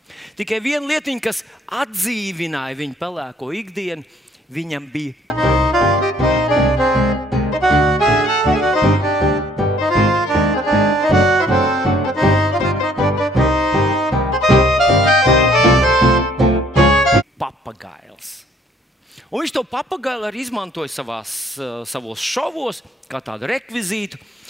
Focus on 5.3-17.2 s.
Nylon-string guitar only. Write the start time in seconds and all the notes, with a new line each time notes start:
5.43 C3 D#3 G3 C4 G4
5.80 C3 D#3 G3 C4 G4
6.19 C3 D#3 G3 C4 G4
6.56 C3 D#3 G#3 C4 G#4
6.95 C3 D#3 G#3 C4 G#4
7.32 C3 D#3 G#3 C4 G#4
7.70 D3 A3 D4 F#4
8.07 D3 A3 D4 F#4
8.45 D3 A3 D4 F#4
8.83 C3 G3 C4 D4 G4
9.21 C3 G3 C4 D4 G4
9.58 B2 D3 G3 B3 G4
9.95 D#3 G#3 C4 D#4 G#4
10.34 D#3 G#3 C4 D#4 G#4
10.72 D#3 G#3 C4 D#4 G#4
11.10 C3 F#3 A3 D4 F#4
11.47 C3 F#3 A3 D4 F#4
11.84 C3 F#3 A3 D4 F#4
12.22 C3 G3 C4 D#4 G4
12.59 C3 G3 C4 D#4 G4
12.97 B2 D3 G3 B3 G4
13.36 C3 D#3 G3 C4 G4
13.73 C3 D#3 G3 C4 G4
14.12 C3 D#3 G3 C4 G4
14.49 C3 D#3 G3 C4 G4
14.88 C3 D#3 G3 C4 G4
15.26 C3 D#3 G3 C4 G4
15.63 C3 F3 A3 C4 F4
16.01 C3 F3 A3 C4 F4
16.39 C3 F3 A3 C4 F4
16.77 C#3 F3 G#3 C#4 F4
17.14 C#3 F3 G#3 C#4 F4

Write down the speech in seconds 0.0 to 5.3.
Tikai viena lietiņa, kas atdzīvināja viņa pelēko ikdienu, viņam bija